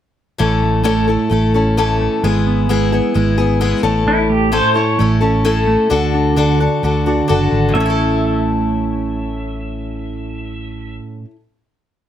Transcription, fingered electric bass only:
0.40 A1
1.31 A1
2.23 G#1
3.15 G#1
3.83 A1
5.00 A1
5.91 D2
6.83 D2
7.30 F#1
7.52 G#1
7.76 A1

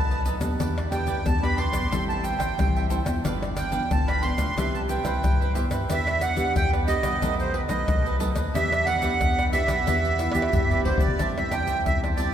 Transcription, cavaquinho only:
0.11 A4 B4 D#5
0.25 D#4 A4 B4 D#5
0.40 A4 B4 D#5
0.60 E4 G4 B4 D5
0.91 E4 G4 B4 D5
1.07 E4 G4 B4 D5
1.43 G4 B4 D5
1.57 E4 G4 B4 D5
1.73 G4 B4 D5
1.91 A4 C5 E5 G5
2.23 A4 C5 E5 G5
2.39 C5 E5 G5
2.76 C5 E5 G5
2.90 A4 C5 E5 G5
3.05 C5 E5 G5
3.24 D4 G4 B4 F5
3.56 D4 G4 B4 F5
3.71 D4 G4 B4 F5
4.08 G4 B4 F5
4.22 D4 G4 B4 F5
4.37 G4 B4 F5
4.56 G4 B4 C5 E5
4.88 G4 B4 C5 E5
5.04 B4 C5 E5
5.41 B4 C5 E5
5.54 G4 B4 C5 E5
5.70 B4 C5 E5
5.89 E4 G4 B4 D5
6.20 E4 G4 B4 D5
6.36 E4 G4 B4 D5
6.72 G4 B4 D5
6.87 E4 G4 B4 D5
7.03 G4 B4 D5
7.22 D#4 A4 B4 D#5
7.53 D#4 A4 B4 D#5
7.68 A4 B4 D#5
8.05 A4 B4 D#5
8.20 D#4 A4 B4 D#5
8.35 A4 B4 D#5
8.54 E4 G4 B4 D5
8.86 E4 G4 B4 D5
9.02 E4 G4 B4 D5
9.38 G4 B4 D5
9.52 E4 G4 B4 D5
9.67 G4 B4 D5
9.86 E4 G4 B4 D5
10.18 E4 G4 B4 D5
10.34 G4 B4 D5
10.70 G4 B4 D5
10.85 E4 G4 B4 D5
10.99 G4 B4 D5
11.19 G4 C5 E5 A5
11.51 G4 C5 E5 A5
11.66 G4 C5 E5 A5
12.03 C5 E5 A5
12.17 G4 C5 E5 A5

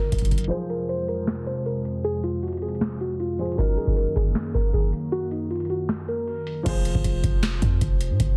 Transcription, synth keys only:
Already playing: A#4
0.51 C5
0.70 A#4
0.89 C5
1.08 A#4
1.47 C5
1.66 A#4
2.04 G#4
2.23 F4
2.43 F#4
2.62 G#4
3.01 F#4
3.20 F4
3.58 A#4
3.77 G#4
3.97 A#4
4.16 G#4
4.54 A#4
4.74 G#4
5.12 F#4
5.31 D#4
5.50 F4
5.70 F#4
6.08 A#4

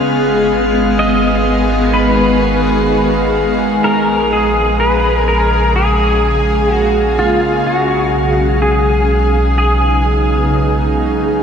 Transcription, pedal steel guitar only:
0.99 D#5
1.94 B4
3.84 A#4
4.33 G#4
4.80 B4
5.17 A#4
5.28 A#4
5.76 G#4
6.75 F#4
7.19 F4
7.66 F#4
8.62 G#4
9.58 G#4

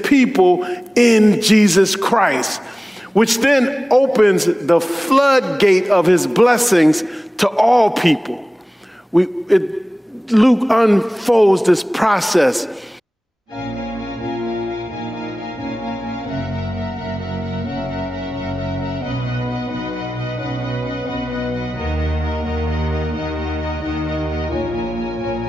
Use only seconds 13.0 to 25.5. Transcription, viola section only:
13.52 A#4
13.76 A#4
13.98 A#4
14.21 A#4
14.44 A#4
14.68 A#4
14.91 A#4
15.13 A#4
15.36 A#4
15.58 A#4
15.82 A#4
16.05 A#4
16.29 A#4
16.51 A#4
16.75 A#4
16.97 A#4
17.20 A#4
17.43 A#4
17.66 A#4
17.89 A#4
18.13 A#4
18.35 A#4
18.57 A#4
18.81 A#4
19.05 B4
19.27 B4
19.51 B4
19.73 B4
19.95 B4
20.18 B4
20.40 B4
20.63 B4
20.86 B4
21.09 B4
21.32 B4
21.55 B4
21.78 A#4
21.99 A#4
22.22 A#4
22.46 A#4
22.68 A#4
22.92 A#4
23.14 A#4
23.37 A#4
23.60 A#4
23.82 A#4
24.06 A#4
24.29 A#4
24.52 A#4
24.75 A#4
24.97 A#4
25.20 A#4
25.43 A#4

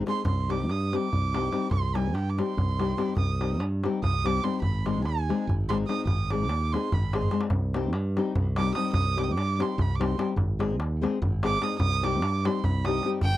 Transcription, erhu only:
0.09 C6
0.28 C6
0.50 D6
0.71 D#6
0.95 D6
1.72 C6
1.96 G#5
2.14 G5
2.30 D6
2.39 C6
3.18 D#6
4.03 D#6
4.25 D6
4.44 C6
4.62 B5
4.86 C6
5.05 G#5
5.69 C6
5.88 D#6
6.07 D#6
6.30 D6
6.72 C6
6.93 B5
7.15 C6
8.57 D6
8.75 D#6
8.94 D#6
9.18 D6
9.24 D#6
9.32 D6
9.62 C6
9.81 B5
9.95 D6
10.01 C6
11.45 D6
11.63 D#6
11.79 D#6
12.04 D6
12.45 C6
12.64 B5
12.85 D#6
13.24 G5

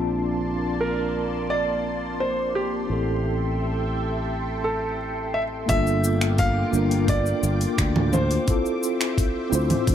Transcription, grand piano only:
0.81 A#4
1.50 D5
2.20 C5
2.55 G4
4.64 A4
5.34 E5
5.69 E5
6.39 F5
7.09 D5
8.14 C5

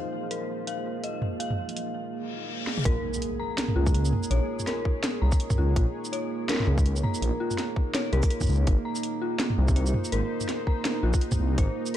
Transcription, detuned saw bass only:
2.85 A#1
3.76 C#2
4.30 A#1
5.22 C2
5.58 C#2
5.76 A#1
6.67 C#2
7.22 A#1
8.13 C2
8.49 C#2
8.67 G#1
9.58 C2
10.12 G#1
11.03 A#1
11.39 C2
11.58 G#1

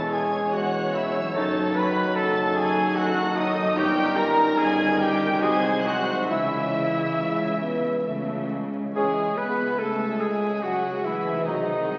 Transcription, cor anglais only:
1.35 C#5
3.78 C#5
5.42 D#5
6.32 E5
8.96 G#4
9.38 B4
9.79 A4
10.19 G#4
10.64 F#4
11.04 E4
11.45 D#4

